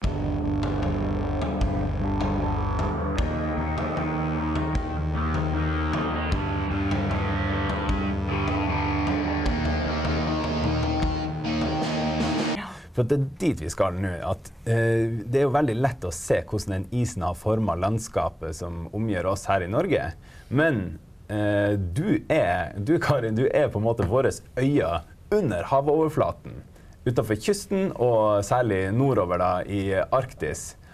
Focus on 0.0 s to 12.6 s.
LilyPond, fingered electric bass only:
\new Staff \with { instrumentName = "Fingered electric bass" } { \clef bass \time 4/4 \key g \minor \tempo 4 = 76 g,,8 g,,4. g,,2 | ees,8 ees,4. ees,2 | g,8 g,4. g,2 | ees,8 ees,4. ees,2 | }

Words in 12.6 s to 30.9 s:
Ja. For det er dit vi skal nå. at uh, Det er jo veldig lett å se hvordan den isen har forma landskapet som omgjør oss her i Norge. Men uh, du er du, Karin, du er på en måte våre øyne under havoverflaten. Utenfor kysten, og særlig nordover da, i Arktis.